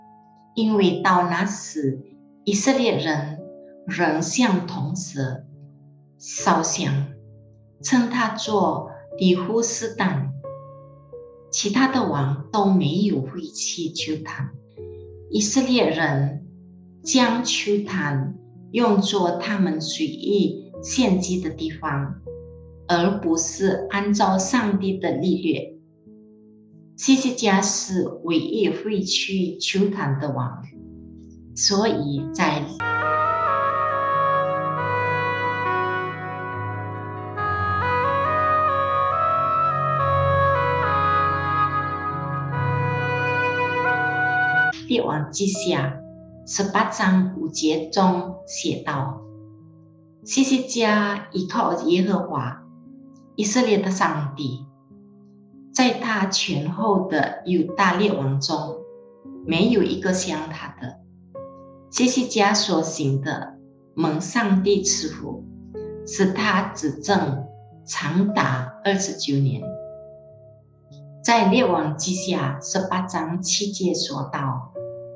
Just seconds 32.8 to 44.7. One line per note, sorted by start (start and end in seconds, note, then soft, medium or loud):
32.80 34.75 G#1 medium
32.80 34.76 G#2 medium
32.80 34.33 F#3 medium
32.80 33.88 G#3 soft
32.80 33.90 B3 soft
32.80 33.68 D#4 medium
32.80 36.70 G#4 medium
32.80 33.04 A#4 loud
33.02 33.47 F#4 medium
33.02 33.27 D#5 loud
33.25 37.15 B4 medium
33.25 33.49 E5 loud
33.47 35.64 F#4 medium
33.47 33.72 C#5 medium
33.69 34.81 D#4 medium
33.69 33.92 D#5 medium
33.91 36.93 B3 medium
33.91 34.61 C#5 medium
34.12 34.55 D#3 medium
34.34 34.98 F#3 medium
34.56 34.81 D#3 medium
34.76 36.54 G#1 medium
34.76 36.51 G#2 medium
34.76 35.64 B4 loud
34.99 36.71 F#3 medium
35.21 36.30 C#4 medium
35.43 35.87 E4 medium
35.65 36.08 F#4 medium
35.88 36.55 E4 medium
36.09 38.24 F#4 medium
36.31 36.55 C#4 medium
36.52 37.42 G#2 medium
36.73 37.59 F#3 medium
36.94 39.11 B3 medium
37.16 37.42 D#4 medium
37.37 39.97 F#1 medium
37.37 39.98 F#2 medium
37.37 37.83 G#4 medium
37.60 39.55 F#3 medium
37.82 38.90 C#4 medium
37.82 38.06 B4 loud
38.04 40.82 E4 medium
38.04 38.26 C#5 loud
38.25 38.68 F#4 medium
38.25 38.70 D#5 loud
38.47 42.37 B4 medium
38.68 40.02 F#4 medium
38.68 39.13 C#5 loud
38.91 40.40 C#4 medium
39.11 41.68 B3 medium
39.11 39.72 E5 medium
39.34 39.76 C#3 medium
39.56 40.02 F#3 medium
39.71 39.98 D#5 medium
39.77 40.02 C#3 medium
39.98 42.56 F#1 medium
39.98 42.56 F#2 medium
39.98 40.57 C#5 loud
40.20 42.11 E3 medium
40.41 41.46 C#4 medium
40.55 40.85 B4 loud
40.62 41.04 D#4 medium
40.83 41.25 E4 medium
40.83 42.11 G#4 medium
41.05 43.17 D#4 medium
41.26 42.57 E4 medium
41.48 42.96 C#4 medium
41.69 44.72 B3 medium
41.90 42.32 C#3 medium
42.12 42.57 E3 medium
42.33 42.57 C#3 medium
42.53 44.72 G#1 medium
42.53 44.72 G#2 medium
42.53 43.87 B4 loud
42.76 44.70 F#3 medium
42.97 44.07 C#4 medium
43.19 44.72 D#4 medium
43.41 43.85 F#4 medium
43.64 44.72 A#4 medium
43.85 44.72 F#4 medium
43.85 44.72 F#5 loud
44.08 44.72 C#4 medium
44.29 44.72 A#3 medium
44.51 44.72 D#3 medium